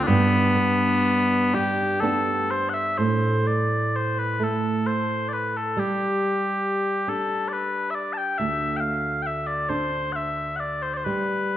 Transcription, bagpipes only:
0.03 1.54 B3 medium
0.03 0.07 D4 medium
1.54 2.00 G4 medium
2.00 2.51 A4 medium
2.51 2.69 C5 medium
2.69 2.74 F#5 medium
2.74 2.98 E5 medium
2.98 3.47 C5 medium
3.47 3.96 D5 medium
3.96 4.19 C5 medium
4.19 4.44 B4 medium
4.44 4.87 A4 medium
4.87 5.28 C5 medium
5.28 5.33 D5 medium
5.33 5.57 B4 medium
5.57 5.79 A4 medium
5.79 7.09 G4 medium
7.09 7.48 A4 medium
7.48 7.53 D5 medium
7.53 7.90 B4 medium
7.90 7.95 E5 medium
7.95 8.13 D5 medium
8.13 8.18 A5 medium
8.18 8.38 G5 medium
8.38 8.77 E5 medium
8.77 9.23 F5 medium
8.77 8.80 G5 medium
9.23 9.47 E5 medium
9.23 9.26 G5 medium
9.47 9.69 D5 medium
9.69 10.12 C5 medium
10.12 10.56 E5 medium
10.12 10.16 F#5 medium
10.56 10.82 D5 medium
10.56 10.60 F#5 medium
10.82 10.94 C5 medium
10.94 11.04 C5 soft
10.94 10.97 D5 soft
11.04 11.57 B4 medium

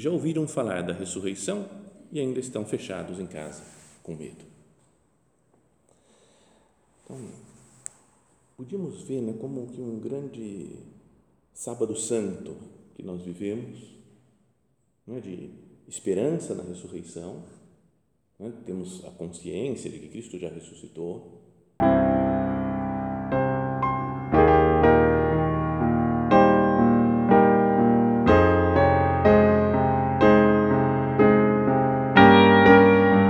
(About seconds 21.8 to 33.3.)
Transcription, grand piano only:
21.80 24.27 C2 medium
21.80 22.77 G2 soft
21.80 23.28 C3 soft
21.80 23.78 E3 soft
21.80 21.82 E4 soft
21.80 23.28 E4 medium
21.80 24.34 G4 medium
21.80 24.33 G#4 medium
21.80 23.32 C5 medium
21.85 23.29 C4 medium
23.32 24.29 C3 soft
23.32 23.78 C5 medium
23.83 24.28 C6 medium
24.32 28.22 D#2 medium
24.32 26.26 A#3 soft
24.32 24.82 D#4 soft
24.32 24.40 G4 medium
24.38 24.45 G#4 medium
24.48 24.81 G4 medium
24.82 25.79 A#2 soft
24.82 26.30 D#4 soft
24.82 26.30 G4 soft
24.82 26.35 A#4 medium
25.31 27.24 D#3 soft
25.80 26.77 A#2 soft
26.31 27.27 G3 soft
26.31 27.30 D#4 medium
26.31 27.29 G4 medium
26.31 27.32 C5 medium
26.78 27.77 A#2 soft
27.29 28.24 G3 soft
27.29 28.24 D#4 soft
27.29 28.24 G4 soft
27.29 28.31 A#4 medium
27.78 28.25 A#2 soft
28.26 32.12 F2 medium
28.26 30.19 D#4 medium
28.26 29.24 G#4 medium
28.26 28.72 C5 medium
28.76 29.72 C3 soft
28.76 29.26 C#5 medium
29.25 30.21 G#3 medium
29.25 30.21 G#4 medium
29.25 30.19 C5 medium
29.25 30.25 D#5 medium
29.74 30.69 C3 soft
30.21 31.17 G#3 soft
30.21 31.19 D#4 medium
30.21 31.18 G#4 medium
30.21 31.15 C5 medium
30.71 31.66 C3 soft
31.18 32.13 G#3 medium
31.18 32.12 C4 soft
31.18 32.12 D#4 soft
31.18 31.88 G#4 medium
31.67 32.14 C3 medium
32.15 33.10 G2 medium
32.15 33.29 A#3 medium
32.15 32.66 C#4 medium
32.15 32.66 G4 medium
32.63 33.29 G3 soft
32.63 33.29 A#4 medium
32.67 33.29 C#4 medium
32.67 33.29 G4 medium
33.12 33.29 G2 medium

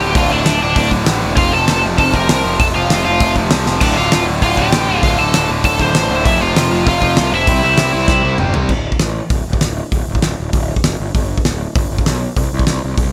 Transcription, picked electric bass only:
0.02 0.15 D1 medium
0.15 0.29 D1 loud
0.32 0.45 D1 medium
0.47 0.60 D1 loud
0.62 0.75 D1 medium
0.76 0.90 D1 medium
0.91 1.05 D1 medium
1.08 1.21 A1 loud
1.24 1.37 E1 medium
1.37 1.51 F1 loud
1.55 1.68 F1 medium
1.69 1.82 F1 loud
1.85 1.97 F1 medium
1.99 2.12 F1 medium
2.14 2.27 F1 medium
2.29 2.43 C2 loud
2.45 2.58 F1 medium
2.60 2.73 F1 loud
2.76 2.89 F1 loud
2.92 3.04 F1 medium
3.07 3.20 F1 medium
3.21 3.34 F1 medium
3.36 3.49 F1 medium
3.52 3.65 C2 loud
3.67 3.80 F1 medium
3.82 3.95 D1 loud
3.97 4.10 D1 loud
4.13 4.26 D1 medium
4.28 4.41 D1 loud
4.43 4.56 D1 medium
4.58 4.71 D1 loud
4.73 4.87 A1 medium
4.89 5.02 D1 medium
5.03 5.17 D1 loud
5.19 5.32 D1 loud
5.35 5.48 D1 loud
5.49 5.63 D1 medium
5.64 5.78 D1 medium
5.80 5.93 D1 medium
5.95 6.08 A1 medium
6.10 6.26 D1 medium
6.26 6.39 F1 loud
6.42 6.55 F1 loud
6.56 6.70 F1 medium
6.71 6.85 F1 medium
6.87 7.00 F1 medium
7.02 7.15 F1 medium
7.18 7.31 C2 loud
7.32 7.49 F1 medium
7.47 7.61 C2 loud
7.64 7.77 C2 medium
7.78 7.92 C2 medium
7.94 8.07 C2 loud
8.08 8.22 C2 medium
8.24 8.38 C2 medium
8.40 8.53 G1 medium
8.55 8.71 C2 medium
8.69 8.88 D1 medium
9.01 9.20 A1 medium
9.31 9.40 D1 medium
9.48 9.57 D1 medium
9.62 9.81 D1 medium
9.92 10.02 D1 medium
10.08 10.17 D1 medium
10.24 10.33 D1 medium
10.40 10.49 D1 medium
10.53 10.72 D1 medium
10.86 10.95 F#1 medium
11.00 11.09 G1 medium
11.15 11.33 G1 loud
11.46 11.65 D1 medium
11.76 11.85 G1 medium
11.91 12.01 G1 medium
12.07 12.25 B1 medium
12.37 12.46 C2 medium
12.53 12.62 C2 medium
12.69 12.78 C2 medium
12.84 12.93 C2 medium
12.98 13.12 C2 medium

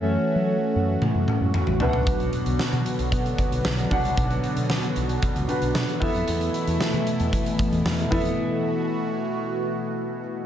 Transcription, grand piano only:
0.00 1.76 C#4 medium
0.00 1.76 F#4 medium
0.00 1.77 A4 medium
0.00 1.77 E5 medium
1.80 2.56 B2 medium
1.80 3.87 D4 medium
1.80 3.87 F#4 medium
1.80 3.88 B4 medium
1.80 1.88 E5 medium
1.89 3.91 F#5 medium
3.90 4.66 B2 medium
3.90 5.45 D4 medium
3.90 5.46 F#4 medium
3.90 5.46 B4 medium
3.90 5.47 F#5 medium
5.48 6.01 D4 medium
5.48 6.01 F#4 soft
5.48 6.02 B4 medium
5.48 6.02 F#5 medium
6.00 6.77 E3 medium
6.00 8.07 B3 medium
6.00 8.08 E4 medium
6.00 8.08 A4 medium
6.00 8.09 E5 medium
8.11 8.87 E3 medium
8.11 10.18 B3 medium
8.11 10.18 E4 medium
8.11 10.19 A4 medium
8.11 10.19 E5 medium

